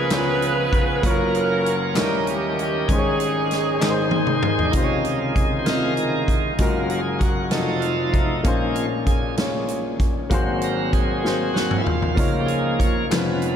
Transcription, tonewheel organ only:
0.00 0.10 G#3 soft
0.00 0.10 G#4 medium
0.10 1.03 F3 medium
0.10 1.04 B3 medium
0.10 1.02 C#4 medium
0.10 0.17 G4 medium
0.18 1.07 G#4 medium
1.04 1.96 F#3 medium
1.04 1.95 C#4 medium
1.04 1.96 F4 medium
1.04 1.96 A#4 medium
1.96 2.87 D#3 medium
1.96 2.87 C#4 medium
1.96 2.02 E4 medium
1.96 2.89 D#5 medium
2.02 2.92 G4 medium
2.88 3.77 D#3 medium
2.88 3.78 G#3 medium
2.88 3.81 C#4 medium
2.88 3.79 G#4 medium
3.79 4.70 D#3 medium
3.79 4.70 G#3 medium
3.79 4.73 G#4 medium
3.79 4.73 C5 medium
4.65 4.73 D4 medium
4.71 6.54 D#3 soft
4.71 6.54 G#3 soft
4.71 5.20 D#4 medium
4.71 5.17 F4 soft
5.18 5.34 F4 medium
5.34 5.57 G#4 medium
5.59 5.66 C5 medium
5.65 5.94 C#3 soft
5.65 5.94 C4 soft
5.65 5.94 F4 soft
5.65 6.24 A#4 medium
6.59 7.00 F#3 soft
6.59 7.01 A#3 soft
6.59 7.01 F5 soft
6.91 7.22 G#4 medium
7.19 7.84 F#4 medium
7.51 8.41 F3 soft
7.51 8.41 A3 soft
7.51 8.11 D#4 medium
7.80 8.14 F4 medium
8.12 8.77 D#4 medium
8.45 8.86 A#2 soft
8.45 8.86 G#3 soft
8.45 8.86 C#4 medium
8.75 8.89 F4 medium
9.07 9.36 G#4 medium
10.29 11.51 G#2 soft
10.29 11.52 F#3 soft
10.29 11.53 C4 medium
10.64 10.92 A#4 medium
10.93 11.57 G#4 medium
11.52 11.82 G#2 soft
11.52 11.82 F#3 soft
11.52 11.83 C4 soft
11.52 11.77 F#4 medium
11.78 11.86 E4 medium
11.84 12.36 F4 medium
12.15 13.05 C#3 soft
12.15 13.06 F3 soft
12.15 13.06 A#3 medium
12.40 12.48 G4 medium
12.46 12.79 G#4 medium
12.79 13.08 C#5 medium
13.10 13.55 F2 medium
13.10 13.55 F3 soft
13.10 13.55 B3 medium

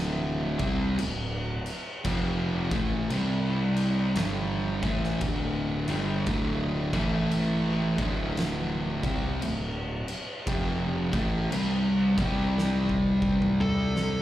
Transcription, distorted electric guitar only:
0.00 0.57 D2 medium
0.00 0.57 A2 medium
0.00 0.58 D3 medium
0.58 0.97 C3 medium
0.58 0.98 G3 loud
0.58 0.98 C4 loud
0.99 1.52 D2 medium
0.99 1.52 A2 medium
2.05 2.69 F2 loud
2.05 2.70 C3 loud
2.05 2.70 F3 loud
2.71 3.09 A2 medium
2.71 3.10 E3 medium
2.71 3.10 A3 loud
3.11 4.15 C3 loud
3.11 4.15 G3 loud
3.11 4.16 C4 loud
4.16 4.81 G2 loud
4.16 4.81 D3 loud
4.16 4.82 G3 loud
4.83 5.21 A2 medium
4.83 5.21 E3 medium
4.83 5.21 A3 loud
5.21 5.86 D2 loud
5.21 5.86 A2 loud
5.21 5.87 D3 loud
5.88 6.26 G2 medium
5.88 6.26 D3 medium
5.88 6.27 G3 loud
6.26 6.93 D2 loud
6.26 6.93 A2 loud
6.26 6.94 D3 loud
6.93 7.96 A2 medium
6.93 7.97 E3 medium
6.93 7.97 A3 loud
7.98 9.01 D2 medium
7.98 9.02 A2 loud
7.98 9.02 D3 loud
9.03 9.41 C3 medium
9.03 9.41 G3 medium
9.03 9.42 C4 loud
9.43 9.95 D2 medium
9.43 9.96 A2 medium
10.47 11.11 F2 medium
10.47 11.11 C3 loud
10.47 11.12 F3 loud
11.12 11.50 A2 medium
11.12 11.51 E3 medium
11.12 11.51 A3 medium
11.51 12.15 C3 medium
11.51 12.15 G3 loud
11.51 12.16 C4 medium
12.17 14.21 C3 medium
12.17 14.21 G3 loud
12.17 14.21 C4 medium

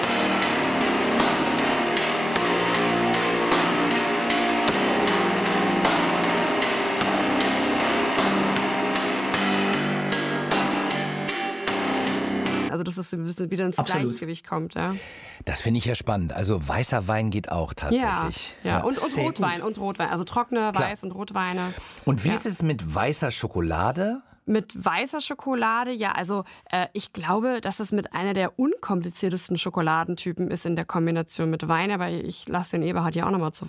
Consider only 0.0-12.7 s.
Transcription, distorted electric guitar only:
0.03 0.81 D#2 loud
0.03 0.81 A#2 loud
0.03 0.42 D#3 loud
0.03 0.41 G3 loud
0.03 0.42 A#3 loud
0.03 0.40 D#4 loud
0.41 0.80 D#3 medium
0.41 0.80 G3 medium
0.41 0.82 A#3 medium
0.41 0.81 D#4 medium
0.81 1.20 D#3 medium
0.81 1.19 G3 medium
0.81 1.19 A#3 medium
0.81 1.18 D#4 medium
1.19 1.98 D#2 medium
1.19 1.98 A#2 medium
1.19 1.57 D#3 medium
1.19 1.57 G3 medium
1.19 1.58 A#3 medium
1.19 1.58 D#4 medium
1.58 2.33 D#3 medium
1.58 2.34 G3 medium
1.58 2.34 A#3 medium
1.58 2.34 D#4 medium
2.36 3.13 A#2 loud
2.36 3.14 F3 medium
2.36 2.75 A#3 loud
2.36 2.75 D4 loud
2.36 2.74 F4 loud
2.36 2.73 A#4 loud
2.74 3.13 A#3 medium
2.74 3.13 D4 medium
2.74 3.14 F4 medium
2.74 3.15 A#4 medium
3.14 3.53 A#3 medium
3.14 3.52 D4 medium
3.14 3.52 F4 medium
3.14 3.51 A#4 medium
3.52 4.31 A#2 medium
3.52 4.31 F3 medium
3.52 3.90 A#3 medium
3.52 3.90 D4 medium
3.52 3.91 F4 medium
3.52 3.92 A#4 medium
3.91 4.66 A#3 medium
3.91 4.67 D4 medium
3.91 4.67 F4 medium
3.91 4.67 A#4 medium
4.69 5.86 C2 loud
4.69 5.45 G2 loud
4.69 5.08 C3 loud
4.69 5.08 G3 loud
4.69 5.07 D#4 loud
5.07 5.46 C3 medium
5.07 5.47 G3 medium
5.07 5.47 D#4 medium
5.46 5.85 G2 medium
5.46 5.85 C3 medium
5.46 5.85 G3 medium
5.46 5.84 D#4 medium
5.85 6.63 C2 medium
5.85 6.22 G2 medium
5.85 6.23 C3 medium
5.85 6.24 G3 medium
5.85 6.24 D#4 loud
6.23 6.99 G2 medium
6.23 6.99 C3 medium
6.23 7.02 G3 medium
6.23 7.00 D#4 medium
7.01 7.79 C2 loud
7.01 7.78 G2 loud
7.01 7.41 C3 loud
7.01 7.40 G3 loud
7.01 7.39 D#4 loud
7.40 7.79 C3 medium
7.40 7.79 G3 medium
7.40 7.80 D#4 medium
7.79 8.18 G2 medium
7.79 8.18 C3 medium
7.79 8.17 G3 medium
7.79 8.17 D#4 medium
8.18 8.97 C2 medium
8.18 8.55 G2 medium
8.18 8.56 C3 medium
8.18 8.57 G3 medium
8.18 8.58 D#4 loud
8.57 9.32 G2 medium
8.57 9.33 C3 medium
8.57 9.33 G3 medium
8.57 9.33 D#4 medium
9.35 9.71 G2 medium
9.35 9.71 D3 medium
9.35 9.71 G3 loud
9.73 10.08 G2 medium
9.73 10.08 D3 medium
10.12 10.47 G2 medium
10.12 10.47 D3 medium
10.51 10.88 G2 medium
10.51 10.88 D3 medium
10.51 10.88 G3 loud
10.90 11.25 G2 medium
10.90 11.25 D3 medium
11.68 12.04 C2 medium
11.68 12.04 G2 medium
11.68 12.05 C3 loud
12.06 12.41 C2 medium
12.06 12.42 G2 medium
12.45 12.69 C2 medium
12.45 12.69 G2 medium

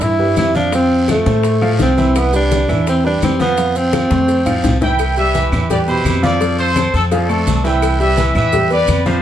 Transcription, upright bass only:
0.00 0.33 G2 medium
0.36 1.20 F2 medium
1.26 1.76 A2 loud
1.79 2.63 C2 medium
2.68 3.18 E2 loud
3.22 4.05 F2 medium
4.10 4.60 F2 loud
4.63 5.46 C2 medium
5.52 6.02 E2 loud
6.05 6.88 F2 loud
6.94 7.43 F2 loud
7.47 8.29 C2 loud
8.35 8.84 E2 loud
8.88 9.21 F2 loud

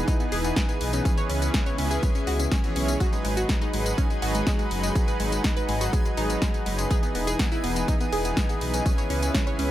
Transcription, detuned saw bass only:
0.32 0.52 E1 loud
0.81 1.01 B1 medium
1.30 1.49 C#2 loud
1.78 1.98 C#2 medium
2.27 2.47 C#2 medium
2.76 2.96 B1 loud
3.25 3.45 G#1 loud
3.74 3.93 G#1 medium
4.22 4.42 G#1 medium
4.71 4.91 F#1 medium
5.20 5.40 G#1 loud
5.69 5.88 G#1 medium
6.17 6.37 G#1 medium
6.66 6.86 F#1 medium
7.15 7.35 E1 loud
7.64 7.84 E1 medium
8.13 8.32 E1 loud
8.61 8.81 B1 medium
9.10 9.30 C#2 loud
9.59 9.70 C#2 medium

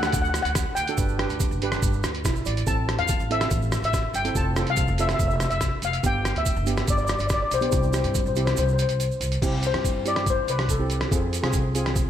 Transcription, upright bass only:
0.14 0.41 D2 loud
0.45 0.63 D2 medium
0.77 0.95 D2 medium
0.97 1.25 G1 loud
1.30 1.53 D2 medium
1.51 1.78 G1 loud
1.82 2.00 G1 loud
2.03 2.22 D2 medium
2.25 2.44 B1 medium
2.46 2.65 A1 medium
2.67 2.94 A1 loud
2.99 3.22 E2 medium
3.20 3.47 A1 loud
3.51 3.78 A1 loud
3.82 4.00 A1 medium
4.14 4.32 G1 loud
4.35 4.62 F1 loud
4.66 4.90 C2 medium
4.88 5.15 F1 loud
5.19 5.47 F1 loud
5.51 5.69 F1 medium
5.82 6.01 F1 medium
6.04 6.31 G1 loud
6.35 6.58 D2 loud
6.57 6.84 G1 loud
6.88 7.15 G1 loud
7.20 7.38 G1 medium
7.51 7.69 B1 medium
7.73 8.00 C2 loud
8.04 8.27 G2 medium
8.26 8.53 C2 loud
8.57 8.85 C2 loud
8.89 9.07 C2 medium
9.20 9.39 C2 medium
9.42 9.69 C2 medium
9.74 10.37 G2 medium
10.47 11.02 C2 medium
11.11 11.38 F2 medium
11.42 12.06 C2 medium

